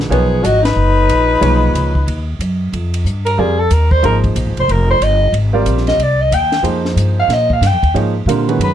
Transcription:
0.10 upright bass B1, grand piano F3 D#4 G#4 A#4 C#5, alto saxophone B3, soprano saxophone G#4, ride
0.43 upright bass G#1, alto saxophone F#4, soprano saxophone D#5, hi-hat pedal, ride
0.62 alto saxophone D#4, soprano saxophone B4, snare, ride
0.76 upright bass F#1
1.09 upright bass A#1, hi-hat pedal, ride
1.41 upright bass B1, grand piano A#2 F3 D#4 G#4 C#5, ride
1.74 upright bass C#2, hi-hat pedal, ride
1.95 kick
2.06 upright bass D#2, ride
2.39 upright bass F#2, hi-hat pedal, ride
2.72 upright bass F2, ride
2.94 ride
3.05 upright bass G2, hi-hat pedal
3.25 soprano saxophone A#4, ride
3.38 upright bass F2, grand piano G3 C4 F4 A#4 D5, soprano saxophone G#4
3.60 soprano saxophone A4
3.70 upright bass D#2, soprano saxophone A#4, hi-hat pedal, ride
3.91 soprano saxophone C5, kick
4.03 upright bass G#1, grand piano F3 A#3 D#4 G#4 C5, soprano saxophone A#4, ride
4.24 kick, ride
4.35 upright bass A#1, hi-hat pedal, ride
4.46 upright bass G#1
4.57 upright bass F1, soprano saxophone C5, ride
4.68 upright bass F1, soprano saxophone A#4, ride
4.90 soprano saxophone C5
5.00 upright bass G1, soprano saxophone D#5, hi-hat pedal, ride
5.32 upright bass G#1, ride
5.53 grand piano G3 C4 F4 A#4 D5
5.66 upright bass A#1, hi-hat pedal, ride
5.77 snare
5.87 soprano saxophone D#5, snare, ride
5.97 upright bass C2, ride
6.03 soprano saxophone D5
6.21 soprano saxophone D#5
6.31 upright bass D#2, soprano saxophone G5, hi-hat pedal, ride
6.52 snare, ride
6.63 upright bass F2, grand piano F3 A#3 D#4 G#4 C5, ride
6.85 snare
6.96 upright bass G2, hi-hat pedal, ride
7.20 soprano saxophone F5
7.28 upright bass A#2, snare, ride
7.33 soprano saxophone D#5
7.50 soprano saxophone F5, kick
7.61 upright bass G2, snare, hi-hat pedal, ride
7.67 soprano saxophone G5
7.72 upright bass F2
7.83 upright bass D#2, kick, ride
7.94 upright bass G#2, grand piano F3 A#3 D#4 G#4 C#5, ride
8.26 upright bass A#2, grand piano D3 G3 C4 F4 A#4, hi-hat pedal, ride
8.48 grand piano D#3 G#3 C#4 F#4 B4, ride
8.59 upright bass F#2, ride
8.63 soprano saxophone B4

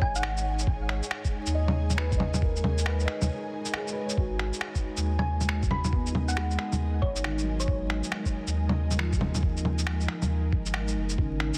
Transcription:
Already playing: ambient pad G#3 D#4 G#4 C#5 G#5, felt piano C#5 D#5
0.02 sub bass G#1, synth pluck G#5, kick
0.15 synth pluck F#5, shaker
0.23 finger snap
0.37 shaker
0.59 shaker
0.67 sub bass G#1, kick
0.89 finger snap
1.03 shaker
1.11 finger snap
1.25 kick, shaker
1.46 sub bass D#2, shaker
1.55 felt piano D#5
1.68 low bongo
1.90 low bongo, shaker
1.98 felt piano B4, finger snap
2.12 kick, shaker
2.18 felt piano D#5, low bongo
2.34 low bongo, shaker
2.42 felt piano A#4, kick
2.56 shaker
2.64 low bongo
2.78 shaker
2.86 felt piano B4, finger snap
3.00 shaker
3.05 felt piano D#5, finger snap
3.22 sub bass D#2, low bongo, shaker
3.65 shaker
3.74 felt piano G#4, finger snap
3.88 shaker
3.93 felt piano B4
4.06 felt piano C#5, shaker
4.18 sub bass G#1, felt piano F#4, kick
4.39 finger snap
4.53 shaker
4.61 ambient pad A#4 D#5, finger snap
4.75 kick, shaker
4.97 sub bass D#2, shaker
5.19 synth pluck G#5, low bongo
5.41 low bongo, shaker
5.49 finger snap
5.63 kick, shaker
5.71 synth pluck B5, low bongo
5.85 low bongo, shaker
5.93 felt piano B3, kick
6.06 shaker
6.12 felt piano D#4, low bongo
6.28 synth pluck F#5, shaker
6.37 felt piano G#3, finger snap
6.51 shaker
6.59 finger snap
6.72 sub bass D#2, low bongo, shaker
7.02 sub bass G#1, synth pluck C#5, kick
7.16 shaker
7.24 felt piano D#3, finger snap
7.38 shaker
7.43 felt piano F#3
7.60 synth pluck C#5, shaker
7.68 sub bass G#1, kick
7.90 finger snap
8.04 shaker
8.12 finger snap
8.25 kick, shaker
8.47 sub bass D#2, shaker
8.69 low bongo
8.91 low bongo, shaker
8.99 felt piano F3, finger snap
9.13 kick, shaker
9.18 felt piano G#3, low bongo
9.30 felt piano A#3
9.35 low bongo, shaker
9.43 kick
9.57 shaker
9.65 low bongo
9.79 shaker
9.87 finger snap
10.01 shaker
10.08 finger snap
10.22 sub bass D#2, low bongo, shaker
10.52 sub bass G#1, kick
10.66 ambient pad C#5, shaker
10.74 finger snap
10.88 shaker
10.97 sub bass F#1
11.09 shaker
11.18 sub bass G#1, felt piano C#3 D#3, kick
11.40 finger snap
11.54 shaker

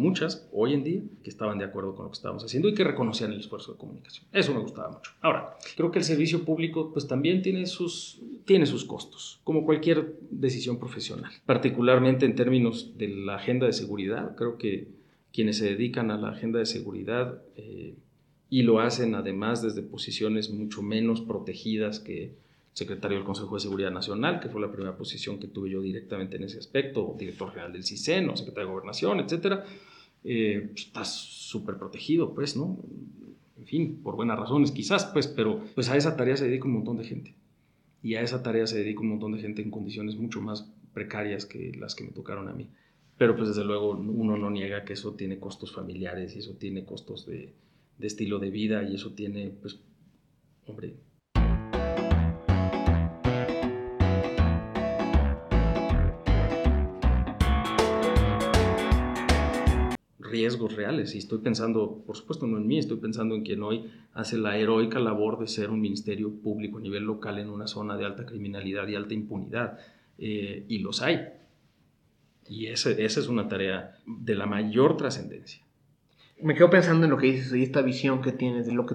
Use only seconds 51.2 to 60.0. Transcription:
51.35 upright bass A1, steel-string acoustic guitar A2, clean electric guitar A2 E3
51.59 muted upright bass stroke
51.73 upright bass C#2, clean electric guitar A2 F#3, steel-string acoustic guitar E3 A3 C#4 E4
51.97 clean electric guitar A2 F#3, steel-string acoustic guitar C#4 E4
52.11 steel-string acoustic guitar E2, upright bass E2, clean electric guitar A2 E3
52.35 muted upright bass stroke
52.48 upright bass F#2, clean electric guitar A2 F#3, steel-string acoustic guitar E3 A3 C#4 E4
52.73 clean electric guitar A2 F#3, steel-string acoustic guitar C#4 E4, muted upright bass stroke
52.86 steel-string acoustic guitar E2, clean electric guitar E2 B2, upright bass E2
53.11 muted upright bass stroke
53.24 clean electric guitar E2 C#3, upright bass B2, steel-string acoustic guitar D3 G#3 B3 E4
53.48 clean electric guitar E2 C#3, steel-string acoustic guitar B3 E4, muted upright bass stroke
53.62 clean electric guitar E2 B2, upright bass G#2, steel-string acoustic guitar B2
53.86 muted upright bass stroke
54.00 clean electric guitar E2 C#3, upright bass F#2, steel-string acoustic guitar D3 G#3 B3 E4
54.23 clean electric guitar E2 C#3, steel-string acoustic guitar B3 E4
54.37 upright bass E2, steel-string acoustic guitar A2, clean electric guitar A2 E3
54.62 muted upright bass stroke
54.75 upright bass D2, clean electric guitar A2 F#3, steel-string acoustic guitar E3 A3 C#4 E4
54.99 clean electric guitar A2 F#3, steel-string acoustic guitar C#4 E4, muted upright bass stroke
55.13 upright bass C#2, steel-string acoustic guitar E2, clean electric guitar A2 E3
55.38 muted upright bass stroke
55.51 upright bass A1, clean electric guitar A2 F#3, steel-string acoustic guitar E3 A3 C#4 E4
55.75 clean electric guitar A2 F#3, steel-string acoustic guitar C#4 E4
55.89 upright bass E1, steel-string acoustic guitar E2, clean electric guitar E2 B2
56.14 muted upright bass stroke
56.26 upright bass G#1, clean electric guitar E2 C#3, steel-string acoustic guitar D3 G#3 B3 E4
56.50 clean electric guitar E2 C#3, steel-string acoustic guitar B3 E4, muted upright bass stroke
56.64 upright bass C#2, clean electric guitar E2 B2, steel-string acoustic guitar F#2
56.89 muted upright bass stroke
57.02 upright bass B1, clean electric guitar E2 C#3, steel-string acoustic guitar G#2
57.27 clean electric guitar E2 C#3, muted upright bass stroke
57.40 upright bass C#2, steel-string acoustic guitar A2, clean electric guitar A2 E3, kick, closed hi-hat
57.65 clean electric guitar A2 E3, closed hi-hat
57.78 upright bass E2, clean electric guitar A2 F#3, steel-string acoustic guitar E3 A3 C#4 E4, upright piano A4, snare, closed hi-hat
58.01 clean electric guitar A2 F#3, steel-string acoustic guitar C#4 E4, upright piano B4, muted upright bass stroke, closed hi-hat
58.15 upright bass G#2, clean electric guitar A2 E3, kick, closed hi-hat
58.40 clean electric guitar A2 E3, upright piano C#5, muted upright bass stroke, closed hi-hat
58.53 upright bass F#2, clean electric guitar A2 F#3, steel-string acoustic guitar E3 A3 C#4 E4, upright piano A4, kick, snare, closed hi-hat
58.77 clean electric guitar A2 F#3, steel-string acoustic guitar C#4 E4, muted upright bass stroke, closed hi-hat
58.91 steel-string acoustic guitar E2, clean electric guitar E2 B2, upright bass E2, kick, closed hi-hat
59.15 clean electric guitar E2 B2, muted upright bass stroke, closed hi-hat
59.28 upright bass D2, clean electric guitar E2 C#3, steel-string acoustic guitar D3 G#3 B3 E4, snare, closed hi-hat
59.52 clean electric guitar E2 C#3, steel-string acoustic guitar B3 E4, closed hi-hat
59.66 upright bass C#2, clean electric guitar E2 B2, steel-string acoustic guitar B2, kick, closed hi-hat
59.91 clean electric guitar E2 B2, closed hi-hat

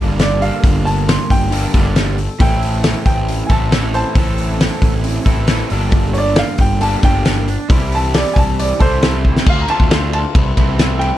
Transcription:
Already playing: picked electric bass G1, clean electric guitar G3 A#3 D4 A4
0.00 clean electric guitar G2 D3
0.19 upright piano D5, snare, open hi-hat
0.41 clean electric guitar G2 D3 G3 A#3 D4 A4, upright piano F5, open hi-hat
0.64 picked electric bass G1, kick, open hi-hat
0.85 upright piano A5, open hi-hat
1.08 upright piano C6, snare, open hi-hat
1.30 picked electric bass G1, upright piano G5, kick, open hi-hat
1.50 clean electric guitar G2 D3 G3 A#3 D4 A4, overdriven electric guitar A#4, open hi-hat
1.73 picked electric bass G1, clean electric guitar G2 D3 G3 A#3 D4 A4, kick, open hi-hat
1.96 snare, open hi-hat
2.18 open hi-hat
2.39 picked electric bass A1, clean electric guitar A2 E3 C4 E4 A4, upright piano G5, kick, open hi-hat
2.63 open hi-hat
2.84 snare, open hi-hat
3.06 picked electric bass A1, upright piano G5, kick, open hi-hat
3.28 open hi-hat
3.47 picked electric bass A1, clean electric guitar C4 E4 A4, upright piano G#5, kick, open hi-hat
3.51 clean electric guitar A2 E3, upright piano A5
3.71 clean electric guitar A2 E3 C4 E4 A4, snare, open hi-hat
3.94 upright piano C5 A5, open hi-hat
4.15 picked electric bass A1, clean electric guitar A2 E3 C4 E4 A4, kick, open hi-hat
4.38 open hi-hat
4.60 snare, open hi-hat
4.82 picked electric bass A1, kick, open hi-hat
5.04 open hi-hat
5.26 picked electric bass A1, clean electric guitar A2 E3 C4 E4 A4, kick, open hi-hat
5.47 clean electric guitar A2 E3 C4 E4 A4, snare, open hi-hat
5.70 picked electric bass G1, clean electric guitar G2 D3 G3 A#3 D4 A4, overdriven electric guitar G4, open hi-hat
5.92 kick, open hi-hat
6.13 upright piano C#5, open hi-hat
6.18 upright piano D5
6.36 upright piano F5, snare, open hi-hat
6.58 picked electric bass G1, upright piano G5, kick, open hi-hat
6.81 clean electric guitar G2 D3 G3 A#3 D4 A4, overdriven electric guitar G4, upright piano A5, open hi-hat
7.02 picked electric bass G1, clean electric guitar G2 D3 G3 A#3 D4 A4, overdriven electric guitar G4, upright piano G5, kick, open hi-hat
7.25 snare, open hi-hat
7.48 open hi-hat
7.69 picked electric bass C2, clean electric guitar C3 G3 C4 D4 E4, overdriven electric guitar E3 G4, kick, open hi-hat
7.92 upright piano A5, open hi-hat
8.14 upright piano D5, snare, open hi-hat
8.34 picked electric bass C2, upright piano G#5, kick, open hi-hat
8.38 upright piano A5
8.59 upright piano D5, open hi-hat
8.79 picked electric bass C2, clean electric guitar C3 G3 C4 D4 E4, overdriven electric guitar E3 G4, upright piano A4 C5, kick, open hi-hat
9.01 clean electric guitar C3 G3 C4 D4 E4, overdriven electric guitar E3, snare, open hi-hat
9.05 overdriven electric guitar G4
9.25 kick
9.37 snare
9.46 picked electric bass D2, clean electric guitar D3 A3 C4 F4, upright piano F5, kick, crash
9.62 upright piano A#5
9.68 overdriven electric guitar D3 D4, clean electric guitar A3 C4 F4, upright piano A5, ride
9.80 picked electric bass D2, kick
9.90 clean electric guitar D3 A3 C4 F4, overdriven electric guitar D4, snare, ride
10.12 clean electric guitar A3 C4 F4, upright piano A5, ride
10.35 picked electric bass C2, clean electric guitar C3 E3 A3 C4 E4, kick, ride
10.57 picked electric bass C2, overdriven electric guitar E3, clean electric guitar A3 C4 E4, kick, ride
10.78 clean electric guitar E3 A3 C4 E4, snare, ride
10.99 upright piano G5, ride

